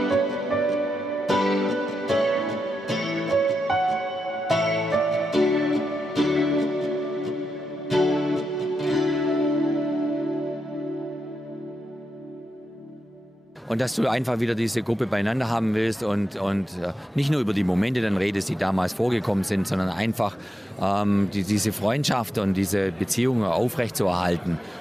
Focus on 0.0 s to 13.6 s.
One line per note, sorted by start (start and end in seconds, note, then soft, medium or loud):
0.00 0.11 B3 medium
0.00 0.11 D4 medium
0.00 0.11 G4 medium
0.00 0.11 A4 medium
0.10 0.28 G3 medium
0.10 0.31 B3 medium
0.10 0.19 C#5 medium
0.30 0.62 G3 soft
0.30 0.63 B3 soft
0.51 1.32 D5 medium
0.69 1.01 G3 soft
0.69 1.03 B3 soft
1.28 1.67 G3 medium
1.28 1.69 B3 medium
1.28 1.69 D4 medium
1.28 1.69 G4 medium
1.28 1.70 A4 medium
1.28 2.05 B4 medium
1.69 1.87 G3 medium
1.69 1.90 B3 medium
1.88 2.08 G3 soft
1.88 2.09 B3 soft
2.08 2.47 A2 medium
2.08 2.48 E3 medium
2.08 2.49 A3 medium
2.08 2.49 E4 medium
2.08 2.49 A4 medium
2.08 2.84 C#5 medium
2.08 2.49 C#5 medium
2.49 2.80 A2 medium
2.49 2.81 E3 medium
2.49 2.82 A3 medium
2.88 3.26 A2 medium
2.88 3.28 E3 medium
2.88 3.28 A3 medium
2.88 3.28 E4 medium
2.88 3.29 A4 medium
2.88 3.29 C#5 medium
3.28 3.47 A2 medium
3.28 3.48 E3 medium
3.28 3.49 A3 medium
3.28 3.70 C#5 medium
3.48 3.80 A2 soft
3.48 3.81 E3 soft
3.48 3.81 A3 soft
3.70 4.52 F#5 medium
3.88 4.21 A2 soft
3.88 4.22 E3 soft
3.88 4.22 A3 soft
4.49 4.89 A2 medium
4.49 4.91 E3 medium
4.49 4.91 A3 medium
4.49 4.91 E4 medium
4.49 4.91 A4 medium
4.49 4.91 C#5 medium
4.49 4.88 E5 medium
4.90 5.10 A2 soft
4.90 5.11 E3 medium
4.90 5.12 A3 medium
4.90 7.88 D5 medium
5.11 5.32 A2 soft
5.11 5.32 E3 soft
5.11 5.32 A3 soft
5.32 5.72 D3 medium
5.32 5.74 F#3 medium
5.32 5.74 A3 medium
5.32 5.74 D4 medium
5.32 5.75 E4 medium
5.32 5.75 A4 medium
5.73 6.07 D3 medium
5.73 6.08 F#3 medium
5.73 6.09 A3 medium
6.15 6.57 D3 medium
6.15 6.59 F#3 medium
6.15 6.59 A3 medium
6.15 6.59 D4 medium
6.15 6.59 E4 medium
6.15 6.60 A4 medium
6.59 6.80 D3 medium
6.59 6.81 F#3 medium
6.59 6.82 A3 medium
6.81 7.16 D3 soft
6.81 7.16 F#3 soft
6.81 7.17 A3 medium
7.24 7.59 D3 soft
7.24 7.60 F#3 soft
7.24 7.61 A3 soft
7.90 8.35 D3 medium
7.90 8.36 F#3 medium
7.90 8.36 A3 medium
7.90 8.37 D4 medium
7.90 8.37 E4 medium
7.90 8.37 A4 medium
8.36 8.58 D3 medium
8.36 8.60 F#3 medium
8.36 8.60 A3 medium
8.59 8.78 D3 soft
8.59 8.81 F#3 soft
8.59 8.84 A3 soft
8.79 12.88 D3 medium
8.79 12.91 F#3 medium
8.87 12.95 A3 medium
8.87 12.98 D4 medium
8.93 13.01 E4 medium
8.93 13.04 A4 medium